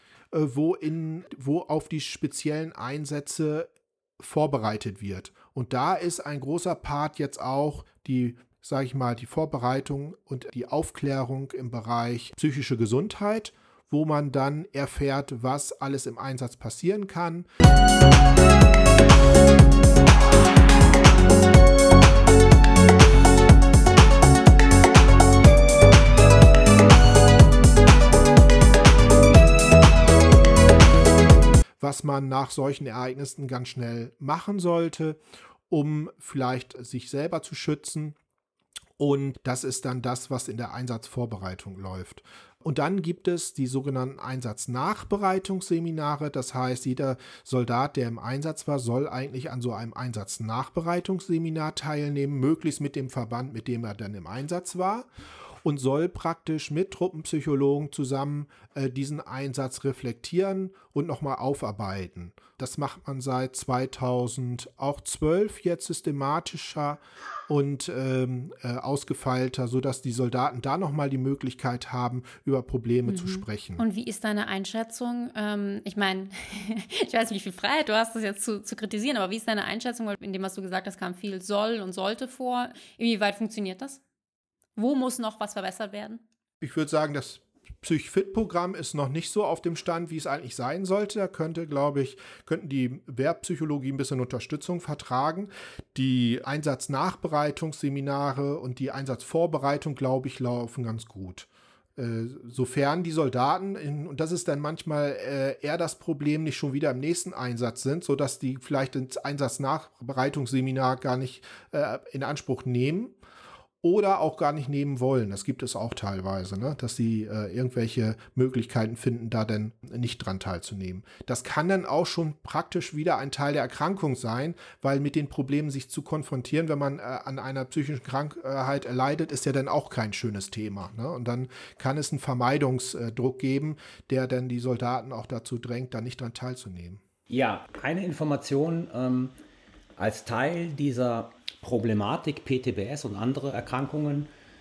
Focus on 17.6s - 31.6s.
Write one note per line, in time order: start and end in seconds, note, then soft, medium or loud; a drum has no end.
17.60 17.74 C#2 loud
17.60 25.40 F#3 medium
17.60 21.50 G#3 medium
17.60 17.98 G#3 medium
17.60 21.50 C#4 medium
17.60 17.98 C#4 medium
17.60 17.98 F#4 medium
17.60 17.67 F#4 medium
17.60 17.98 C#5 medium
17.60 18.28 F#5 loud
17.60 17.67 F#5 medium
17.60 18.28 F#6 loud
17.60 kick loud
17.60 closed hi-hat medium
17.64 closed hi-hat loud
17.76 closed hi-hat soft
17.88 closed hi-hat medium
17.88 open hi-hat loud
18.01 18.33 C#2 medium
18.01 18.13 G#3 medium
18.01 18.13 C#4 medium
18.01 18.13 F#4 medium
18.01 18.13 C#5 medium
18.01 closed hi-hat medium
18.12 18.16 G#4 medium
18.12 18.16 G#5 medium
18.12 kick loud
18.12 snare loud
18.12 clap loud
18.12 closed hi-hat medium
18.25 18.30 C#5 medium
18.25 18.30 C#6 medium
18.37 18.70 C#2 loud
18.37 18.59 G#3 medium
18.37 18.59 C#4 medium
18.37 18.59 F#4 medium
18.37 18.42 F#4 medium
18.37 18.59 C#5 loud
18.37 19.01 E5 loud
18.37 18.42 F#5 medium
18.37 19.01 E6 loud
18.37 closed hi-hat medium
18.37 open hi-hat loud
18.50 18.55 G#4 medium
18.50 18.55 G#5 medium
18.50 closed hi-hat medium
18.61 18.95 G#3 medium
18.61 18.95 C#4 medium
18.61 18.95 F#4 medium
18.61 18.95 C#5 loud
18.61 kick loud
18.61 closed hi-hat medium
18.74 finger snap medium
18.86 19.19 G#1 medium
18.86 18.91 C#5 loud
18.86 18.91 C#6 medium
18.86 closed hi-hat medium
18.86 open hi-hat loud
18.98 19.32 G#3 loud
18.98 19.32 C#4 medium
18.98 19.32 F#4 medium
18.98 19.32 C#5 loud
18.98 finger snap medium
18.98 closed hi-hat medium
19.10 19.54 C#5 medium
19.10 19.54 C#6 medium
19.10 kick loud
19.10 snare loud
19.10 clap loud
19.10 closed hi-hat medium
19.10 open hi-hat medium
19.23 19.55 C#2 loud
19.34 19.56 G#3 loud
19.34 19.56 C#4 medium
19.34 19.56 F#4 medium
19.34 19.40 F#4 medium
19.34 19.56 C#5 loud
19.34 19.40 F#5 medium
19.34 closed hi-hat medium
19.34 open hi-hat loud
19.47 19.52 G#4 medium
19.47 19.52 G#5 medium
19.47 snare soft
19.47 closed hi-hat medium
19.59 19.69 C#2 loud
19.59 19.93 G#3 medium
19.59 19.93 C#4 medium
19.59 19.93 F#4 medium
19.59 19.93 C#5 medium
19.59 kick loud
19.59 closed hi-hat medium
19.59 noise sweep medium
19.72 19.77 C#5 medium
19.72 19.77 C#6 medium
19.72 closed hi-hat soft
19.83 kick medium
19.83 closed hi-hat medium
19.83 open hi-hat loud
19.95 20.05 C#2 medium
19.95 20.08 G#3 medium
19.95 20.08 C#4 medium
19.95 20.08 F#4 medium
19.95 20.01 F#4 medium
19.95 20.08 C#5 medium
19.95 20.01 F#5 medium
19.95 closed hi-hat soft
19.95 closed hi-hat medium
20.08 20.13 G#4 loud
20.08 20.13 G#5 medium
20.08 kick loud
20.08 snare loud
20.08 clap loud
20.08 closed hi-hat medium
20.08 closed hi-hat loud
20.20 20.25 C#5 loud
20.20 20.25 C#6 medium
20.20 snare medium
20.20 closed hi-hat soft
20.32 20.42 G#1 medium
20.32 20.54 G#3 medium
20.32 20.54 C#4 medium
20.32 20.54 F#4 medium
20.32 20.54 C#5 loud
20.32 snare loud
20.32 closed hi-hat medium
20.32 open hi-hat loud
20.45 20.50 F#4 medium
20.45 20.50 F#5 medium
20.45 closed hi-hat medium
20.56 20.91 G#3 medium
20.56 20.90 C#4 medium
20.56 20.90 F#4 medium
20.56 20.90 C#5 loud
20.56 kick loud
20.56 closed hi-hat medium
20.69 20.77 G#4 loud
20.69 20.77 G#5 medium
20.69 finger snap medium
20.69 snare loud
20.69 closed hi-hat medium
20.69 open hi-hat medium
20.81 20.91 E2 medium
20.81 20.86 G#5 medium
20.81 20.86 G#6 medium
20.81 kick medium
20.81 snare soft
20.81 open hi-hat loud
20.93 21.27 G#3 loud
20.93 21.27 C#4 medium
20.93 21.27 F#4 medium
20.93 20.97 F#4 medium
20.93 21.27 C#5 loud
20.93 20.97 F#5 medium
20.93 finger snap medium
20.93 closed hi-hat medium
21.05 21.11 E6 loud
21.05 kick loud
21.05 clap loud
21.05 closed hi-hat medium
21.18 21.50 F#2 medium
21.18 21.23 F#5 medium
21.18 21.23 F#6 medium
21.18 closed hi-hat soft
21.18 closed hi-hat medium
21.30 21.51 G#3 loud
21.30 21.51 C#4 medium
21.30 21.51 F#4 medium
21.30 21.51 C#5 loud
21.30 closed hi-hat medium
21.30 open hi-hat loud
21.42 21.50 F#4 medium
21.42 21.50 F#5 medium
21.42 closed hi-hat medium
21.54 21.64 F#1 loud
21.54 25.40 A3 medium
21.54 25.40 C#4 medium
21.54 21.88 C#4 medium
21.54 21.88 F#4 medium
21.54 21.57 F#4 medium
21.54 21.88 A4 medium
21.54 22.18 C#5 loud
21.54 21.88 F#5 medium
21.54 21.57 F#5 medium
21.54 22.18 C#6 loud
21.54 kick loud
21.54 closed hi-hat medium
21.67 closed hi-hat soft
21.78 closed hi-hat medium
21.78 open hi-hat loud
21.91 22.23 F#1 medium
21.91 22.03 C#4 medium
21.91 22.03 F#4 medium
21.91 22.03 A4 medium
21.91 22.03 F#5 medium
21.91 closed hi-hat medium
22.03 22.06 A4 medium
22.03 22.06 A5 medium
22.03 kick loud
22.03 snare loud
22.03 clap loud
22.03 closed hi-hat medium
22.16 22.20 C#5 medium
22.16 22.20 C#6 medium
22.27 22.60 F#1 loud
22.27 22.49 C#4 medium
22.27 22.49 F#4 medium
22.27 22.33 F#4 medium
22.27 22.49 A4 medium
22.27 22.91 A4 loud
22.27 22.49 F#5 loud
22.27 22.33 F#5 medium
22.27 22.91 A5 loud
22.27 snare medium
22.27 closed hi-hat medium
22.27 open hi-hat loud
22.40 22.45 A4 medium
22.40 22.45 A5 medium
22.40 closed hi-hat medium
22.51 22.86 C#4 medium
22.51 22.86 F#4 medium
22.51 22.86 A4 medium
22.51 22.86 F#5 loud
22.51 kick loud
22.51 closed hi-hat medium
22.64 finger snap medium
22.76 23.09 F#2 medium
22.76 22.81 C#5 loud
22.76 22.81 C#6 medium
22.76 closed hi-hat medium
22.76 open hi-hat loud
22.89 23.22 C#4 loud
22.89 23.22 F#4 loud
22.89 23.22 A4 medium
22.89 23.22 F#5 loud
22.89 finger snap medium
22.89 closed hi-hat medium
23.00 23.44 A4 loud
23.00 23.44 A5 medium
23.00 kick loud
23.00 snare loud
23.00 clap loud
23.00 closed hi-hat medium
23.00 open hi-hat medium
23.13 23.45 F#1 loud
23.25 23.46 C#4 loud
23.25 23.46 F#4 medium
23.25 23.30 F#4 medium
23.25 23.46 A4 medium
23.25 23.46 F#5 loud
23.25 23.30 F#5 medium
23.25 closed hi-hat medium
23.25 open hi-hat loud
23.37 23.42 A4 medium
23.37 23.42 A5 medium
23.37 snare soft
23.37 closed hi-hat medium
23.49 23.59 F#1 loud
23.49 23.83 C#4 medium
23.49 23.83 F#4 medium
23.49 23.83 A4 medium
23.49 23.83 F#5 medium
23.49 kick loud
23.49 closed hi-hat medium
23.62 23.67 C#5 medium
23.62 23.67 C#6 medium
23.62 closed hi-hat soft
23.73 kick medium
23.73 closed hi-hat medium
23.73 open hi-hat loud
23.86 23.96 F#1 medium
23.86 23.98 C#4 medium
23.86 23.98 F#4 medium
23.86 23.91 F#4 loud
23.86 23.98 A4 medium
23.86 23.98 F#5 medium
23.86 23.91 F#5 medium
23.86 closed hi-hat soft
23.86 closed hi-hat medium
23.97 24.03 A4 loud
23.97 24.03 A5 medium
23.97 kick loud
23.97 snare loud
23.97 clap loud
23.97 closed hi-hat medium
24.11 24.15 C#5 loud
24.11 24.16 C#6 medium
24.11 snare soft
24.22 24.32 C#2 medium
24.22 24.44 C#4 medium
24.22 24.44 F#4 medium
24.22 24.44 A4 medium
24.22 24.44 F#5 loud
24.22 closed hi-hat medium
24.22 open hi-hat loud
24.35 24.40 F#4 medium
24.35 24.40 F#5 medium
24.35 closed hi-hat soft
24.35 closed hi-hat medium
24.46 24.81 C#4 medium
24.46 24.81 F#4 medium
24.46 24.81 A4 medium
24.46 24.81 F#5 loud
24.46 kick loud
24.46 closed hi-hat medium
24.59 24.67 A4 loud
24.59 24.67 A5 medium
24.59 finger snap medium
24.71 24.81 F#1 medium
24.71 24.76 C#5 medium
24.71 24.76 C#6 medium
24.71 closed hi-hat medium
24.71 open hi-hat loud
24.84 25.17 C#4 loud
24.84 24.89 F#4 medium
24.84 25.17 F#4 loud
24.84 25.17 A4 medium
24.84 25.17 F#5 loud
24.84 24.89 F#5 medium
24.84 finger snap medium
24.84 closed hi-hat medium
24.95 25.01 A4 loud
24.95 25.01 A5 medium
24.95 kick loud
24.95 snare loud
24.95 clap loud
24.95 closed hi-hat medium
25.08 25.41 F#1 loud
25.08 25.13 C#5 loud
25.08 25.13 C#6 medium
25.08 closed hi-hat soft
25.20 25.41 C#4 loud
25.20 25.41 F#4 medium
25.20 25.41 A4 medium
25.20 25.41 F#5 loud
25.20 closed hi-hat medium
25.20 open hi-hat loud
25.33 25.36 C#6 loud
25.33 closed hi-hat medium
25.44 25.54 G#1 loud
25.44 29.31 D3 medium
25.44 31.62 G#3 medium
25.44 31.26 B3 medium
25.44 25.78 B3 medium
25.44 25.78 D4 medium
25.44 25.47 G#4 medium
25.44 25.78 G#4 medium
25.44 26.19 D5 loud
25.44 25.78 D5 medium
25.44 25.47 G#5 medium
25.44 26.17 D6 loud
25.44 kick loud
25.44 closed hi-hat medium
25.57 closed hi-hat soft
25.68 closed hi-hat medium
25.68 open hi-hat loud
25.81 26.14 G#1 medium
25.81 25.93 B3 medium
25.81 25.93 D4 medium
25.81 25.93 G#4 medium
25.81 25.93 D5 medium
25.81 closed hi-hat medium
25.93 25.96 B4 medium
25.93 25.96 B5 medium
25.93 kick loud
25.93 snare loud
25.93 clap loud
25.93 closed hi-hat medium
26.06 26.11 D5 medium
26.06 26.11 D6 medium
26.17 26.50 G#1 loud
26.17 26.39 B3 medium
26.17 26.39 D4 medium
26.17 26.23 G#4 medium
26.17 26.39 G#4 medium
26.17 26.39 D5 loud
26.17 26.81 E5 loud
26.17 26.23 G#5 medium
26.17 26.81 E6 loud
26.17 snare soft
26.17 closed hi-hat medium
26.17 open hi-hat loud
26.30 26.35 B4 medium
26.30 26.35 B5 medium
26.30 closed hi-hat medium
26.42 26.76 B3 medium
26.42 26.76 D4 medium
26.42 26.76 G#4 medium
26.42 26.76 D5 loud
26.42 kick loud
26.42 closed hi-hat medium
26.55 finger snap medium
26.66 26.99 G#2 medium
26.66 26.72 D5 loud
26.66 26.72 D6 medium
26.66 closed hi-hat medium
26.66 open hi-hat loud
26.79 27.12 B3 loud
26.79 27.12 D4 medium
26.79 27.12 G#4 medium
26.79 27.12 D5 loud
26.79 finger snap medium
26.79 closed hi-hat soft
26.90 27.35 F#5 loud
26.90 27.35 F#6 medium
26.90 kick loud
26.90 snare loud
26.90 clap loud
26.90 closed hi-hat medium
26.90 open hi-hat medium
27.03 27.36 G#1 loud
27.15 27.37 B3 loud
27.15 27.37 D4 medium
27.15 27.37 G#4 medium
27.15 27.20 G#4 medium
27.15 27.37 D5 loud
27.15 27.20 G#5 medium
27.15 closed hi-hat medium
27.15 open hi-hat loud
27.28 27.33 B4 medium
27.28 27.33 B5 medium
27.28 snare soft
27.28 closed hi-hat medium
27.39 27.50 G#1 loud
27.39 27.73 B3 medium
27.39 27.73 D4 medium
27.39 27.73 G#4 medium
27.39 27.73 D5 medium
27.39 kick loud
27.39 closed hi-hat medium
27.51 27.57 D5 medium
27.51 27.57 D6 medium
27.51 closed hi-hat soft
27.64 kick medium
27.64 closed hi-hat medium
27.64 open hi-hat loud
27.76 27.86 G#1 medium
27.76 27.88 B3 medium
27.76 27.88 D4 medium
27.76 27.88 G#4 medium
27.76 27.81 G#4 loud
27.76 27.88 D5 medium
27.76 27.81 G#5 medium
27.76 closed hi-hat soft
27.76 closed hi-hat medium
27.87 27.93 B4 loud
27.87 27.93 B5 medium
27.87 kick loud
27.87 snare loud
27.87 clap loud
27.87 closed hi-hat medium
27.99 28.06 D5 loud
27.99 28.06 D6 medium
27.99 snare medium
28.13 28.23 D1 medium
28.13 28.34 B3 medium
28.13 28.34 D4 medium
28.13 28.34 G#4 medium
28.13 28.34 D5 loud
28.13 closed hi-hat medium
28.13 open hi-hat loud
28.25 28.30 G#4 medium
28.25 28.30 G#5 medium
28.25 closed hi-hat medium
28.25 closed hi-hat soft
28.37 28.71 B3 medium
28.37 28.71 D4 medium
28.37 28.71 G#4 medium
28.37 28.71 D5 loud
28.37 kick loud
28.37 closed hi-hat medium
28.37 closed hi-hat loud
28.50 28.57 B4 loud
28.50 28.57 B5 medium
28.50 finger snap medium
28.61 28.71 G#1 medium
28.61 28.67 D5 medium
28.61 28.67 D6 medium
28.61 kick medium
28.61 closed hi-hat medium
28.61 open hi-hat loud
28.74 29.07 B3 loud
28.74 29.07 D4 medium
28.74 29.07 G#4 loud
28.74 28.79 G#4 medium
28.74 29.07 D5 loud
28.74 28.79 G#5 medium
28.74 finger snap medium
28.74 closed hi-hat soft
28.86 28.91 B4 loud
28.86 28.91 B5 medium
28.86 kick loud
28.86 snare loud
28.86 clap loud
28.86 closed hi-hat medium
28.98 29.31 G#1 loud
28.98 29.03 D5 loud
28.98 29.03 D6 medium
28.98 closed hi-hat soft
29.10 29.32 B3 loud
29.10 29.32 D4 medium
29.10 29.32 G#4 medium
29.10 29.32 D5 loud
29.10 closed hi-hat medium
29.10 open hi-hat loud
29.23 29.26 D6 loud
29.23 closed hi-hat medium
29.34 29.45 E2 loud
29.34 31.62 E3 medium
29.34 29.69 B3 medium
29.34 29.69 E4 medium
29.34 29.38 E4 medium
29.34 29.69 G#4 medium
29.34 30.09 E5 loud
29.34 29.69 E5 medium
29.34 29.38 E5 medium
29.34 30.08 E6 loud
29.34 kick loud
29.34 closed hi-hat medium
29.47 closed hi-hat soft
29.59 closed hi-hat medium
29.59 open hi-hat loud
29.72 30.04 E2 medium
29.72 29.83 B3 medium
29.72 29.83 E4 medium
29.72 29.83 G#4 medium
29.72 29.83 E5 medium
29.72 closed hi-hat medium
29.83 29.86 G#4 medium
29.83 29.86 G#5 medium
29.83 kick loud
29.83 snare loud
29.83 clap loud
29.83 closed hi-hat medium
29.96 30.01 B4 medium
29.96 30.01 B5 medium
30.07 30.41 E2 loud
30.07 30.29 B3 medium
30.07 30.13 E4 medium
30.07 30.29 E4 medium
30.07 30.29 G#4 medium
30.07 30.71 C#5 loud
30.07 30.13 E5 medium
30.07 30.29 E5 loud
30.07 30.71 C#6 loud
30.07 snare medium
30.07 closed hi-hat medium
30.07 open hi-hat loud
30.20 30.25 G#4 medium
30.20 30.25 G#5 medium
30.20 closed hi-hat medium
30.32 30.66 B3 medium
30.32 30.66 E4 medium
30.32 30.66 G#4 medium
30.32 30.66 E5 loud
30.32 kick loud
30.32 closed hi-hat medium
30.45 finger snap medium
30.56 30.89 E1 medium
30.56 30.62 B4 loud
30.56 30.62 B5 medium
30.56 closed hi-hat medium
30.56 open hi-hat loud
30.69 31.02 B3 loud
30.69 31.02 E4 medium
30.69 31.02 G#4 loud
30.69 31.02 E5 loud
30.69 finger snap medium
30.69 closed hi-hat medium
30.80 31.25 C#5 loud
30.80 31.25 C#6 medium
30.80 kick loud
30.80 snare loud
30.80 clap loud
30.80 closed hi-hat medium
30.80 open hi-hat medium
30.94 31.26 E2 loud
31.05 31.27 B3 loud
31.05 31.11 E4 medium
31.05 31.27 E4 medium
31.05 31.27 G#4 medium
31.05 31.11 E5 medium
31.05 31.27 E5 loud
31.05 closed hi-hat medium
31.05 open hi-hat loud
31.18 31.23 G#4 medium
31.18 31.23 G#5 medium
31.18 snare soft
31.18 closed hi-hat medium
31.30 31.40 E2 loud
31.30 31.62 B3 medium
31.30 31.62 C#4 medium
31.30 31.62 E4 medium
31.30 31.62 G#4 medium
31.30 31.62 E5 medium
31.30 kick loud
31.30 closed hi-hat medium
31.42 31.47 B4 medium
31.42 31.47 B5 medium
31.42 closed hi-hat soft
31.54 kick medium
31.54 closed hi-hat medium
31.54 open hi-hat loud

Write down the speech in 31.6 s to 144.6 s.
was man nach solchen Ereignissen ganz schnell machen sollte um vielleicht sich selber zu schützen. Und das ist dann das, was in der Einsatzvorbereitung läuft. Und dann gibt es die sogenannten Einsatznachbereitungsseminare. Das heißt, jeder Soldat, der im Einsatz war, soll eigentlich an so einem Einsatznachbereitungsseminar teilnehmen, möglichst mit dem Verband, mit dem er dann im Einsatz war und soll praktisch mit Truppenpsychologen zusammen äh, diesen Einsatz reflektieren und nochmal aufarbeiten. Das macht man seit 2012 jetzt systematischer und ähm, äh, ausgefeilter, sodass die Soldaten da nochmal die Möglichkeit haben, über Probleme mhm. zu sprechen. Und wie ist deine Einschätzung? Ähm, ich meine, ich weiß nicht, wie viel Freiheit du hast, das jetzt zu, zu kritisieren, aber wie ist deine Einschätzung? Weil in dem, was du gesagt hast, kam viel soll und sollte vor. Inwieweit funktioniert das? Wo muss noch was verbessert werden? Ich würde sagen, das Psych-Fit-Programm ist noch nicht so auf dem Stand, wie es eigentlich sein sollte. Da könnte, glaube ich, könnten die Wehrpsychologie ein bisschen Unterstützung vertragen. Die Einsatznachbereitungsseminare und die Einsatzvorbereitung, glaube ich, laufen ganz gut. Äh, sofern die Soldaten, in, und das ist dann manchmal äh, eher das Problem, nicht schon wieder im nächsten Einsatz sind, so dass die vielleicht ins Einsatznachbereitungsseminar gar nicht äh, in Anspruch nehmen oder auch gar nicht nehmen wollen. Das gibt es auch teilweise, ne? dass sie äh, irgendwelche Möglichkeiten finden, da denn nicht dran teilzunehmen. Das kann dann auch schon praktisch wieder ein Teil der Erkrankung sein, weil mit den Problemen sich zu konfrontieren, wenn man äh, an einer psychischen Krankheit erleidet, ist ja dann auch kein schönes Thema. Ne? Und dann kann es einen Vermeidungsdruck geben, der dann die Soldaten auch dazu drängt, da nicht dran teilzunehmen. Ja, eine Information ähm, als Teil dieser Problematik PTBS und andere Erkrankungen